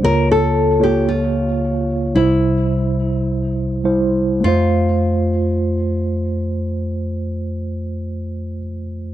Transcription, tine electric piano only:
X:1
M:4/4
L:1/16
Q:1/4=51
K:F
V:1 name="Tine electric piano"
[B,F_d]3 [B,Fd]4- [B,Fd] [G,Ec]6 [G,Ec]2 | [A,Fc]16 |]
V:2 name="Tine electric piano" clef=bass
[_D,,_D,]8 [C,,C,]8 | F,,16 |]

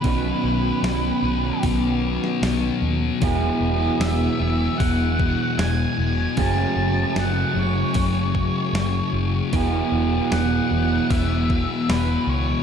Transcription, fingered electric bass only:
X:1
M:4/4
L:1/8
Q:1/4=76
K:E
V:1 name="Fingered electric bass" clef=bass
B,,, B,,, B,,, B,,, B,,,2 B,,, D,, | E,,, E,,, E,,, E,,, E,,,2 E,,, E,,, | F,,, F,,, F,,, F,,, F,,,2 F,,, F,,, | E,,, E,,, E,,, E,,, E,,,2 E,,, C,, |]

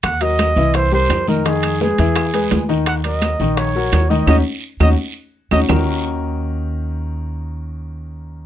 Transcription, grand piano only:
X:1
M:4/4
L:1/8
Q:1/4=170
K:Ebm
V:1 name="Grand piano"
z [G,GB]2 [_F,_F_f]2 [=G,=GB]2 [E,Ee] | [E,Ee]2 [A,Ac] [_F,_F_f]2 [^G,^G=B]2 [E,Ee]- | [E,Ee] [G,GB]2 [E,Ee]2 [G,GB]2 [E,Ee] | [DEG] z2 [DEG] z3 [DEG] |
[E,B,DEGB]8- | [E,B,DEGB]8 |]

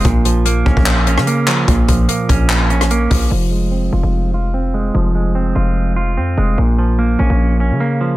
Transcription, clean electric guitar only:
X:1
M:4/4
L:1/8
Q:1/4=147
K:Fm
V:1 name="Clean electric guitar"
B,, F, B, D2 D B, F, | B,, F, B, D2 D B, F, | F, A, C F2 F C A, | F, A, C F2 F C A, |
B,, F, B, D2 D B, F, |]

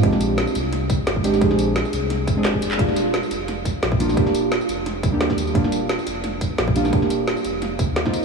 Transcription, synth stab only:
X:1
M:4/4
L:1/16
Q:"Swing 16ths" 1/4=174
K:Eb
V:1 name="Synth stab"
[A,CDG]12- [A,CDG]2 [A,CDG]2 | [A,CDA]8- [A,CDA]2 z [A,CDA]4- [A,CDA] | [G,B,DF]12- [G,B,DF]2 [G,B,DF]2 | [G,B,DG]8- [G,B,DG]2 z [G,B,DG]4- [G,B,DG] |
[G,B,DF]12- [G,B,DF]2 [G,B,DF]2 | [G,B,DG]8- [G,B,DG]2 z3 [B,CEF]3 |]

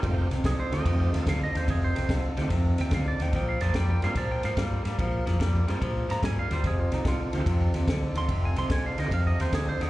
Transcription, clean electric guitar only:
X:1
M:4/4
L:1/8
Q:"Swing" 1/4=145
K:Bb
V:1 name="Clean electric guitar" clef=bass
[F,,C,] [F,,C,] [F,,D,] [F,,D,] [F,,C,] [F,,C,] [F,,D,] [F,,D,] | [F,,C,] [F,,C,] [F,,D,] [F,,D,] [F,,C,] [F,,C,] [F,,D,] [F,,D,] | [B,,F,] [B,,F,] [B,,G,] [B,,G,] [B,,F,] [B,,F,] [B,,G,] [B,,G,] | [B,,F,] [B,,F,] [B,,G,] [B,,G,] [B,,F,] [B,,F,] [B,,G,] [B,,G,] |
[F,,C,] [F,,C,] [F,,D,] [F,,D,] [F,,C,] [F,,C,] [F,,D,] [F,,D,] | [F,,C,] [F,,C,] [F,,D,] [F,,D,] [F,,C,] [F,,C,] [F,,D,] [F,,D,] |]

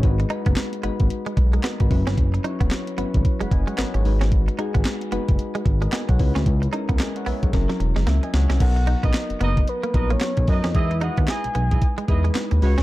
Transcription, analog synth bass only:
X:1
M:4/4
L:1/16
Q:"Swing 16ths" 1/4=112
K:G#m
V:1 name="Analog synth bass" clef=bass
G,,,2 z F,,, z2 G,,, G,,, z2 B,,,2 z G,,, F,,, =G,,, | F,,,2 z E,,, z2 G,,, G,,, z F,,, F,,, z G,,, G,,, G,,,2- | G,,,2 z G,,, z2 F,,, F,,, z2 G,,,2 z B,,, C,, =D,, | C,,2 z C,, z2 B,,, B,,, F,,, z E,,, F,,, C,, z C,, ^B,,, |
B,,,3 A,,, z F,,, F,,,2 z2 A,,,2 z B,,, F,, ^E,, | E,,3 D,, z B,,, B,,,2 z2 E,,2 z D,, C,, =D,, |]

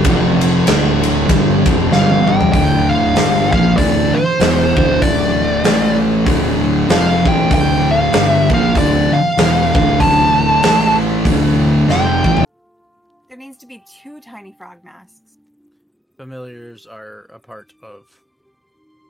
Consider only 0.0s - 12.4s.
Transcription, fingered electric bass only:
X:1
M:4/4
L:1/8
Q:"Swing" 1/4=96
K:Dm
V:1 name="Fingered electric bass" clef=bass
F,,,2 D,,,2 G,,, F,,, G,,,2 | D,,,2 G,,, B,,, D,,, z E,,, D,,,- | D,,,2 A,,,2 D,,,2 F,,, A,,, | D,,,2 G,,, B,,, D,,, z E,,, D,,,- |
D,,,2 A,,,2 D,,,2 F,,, A,,, |]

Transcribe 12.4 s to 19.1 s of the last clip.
There needs to be two tiny frog masks. familiars are a part of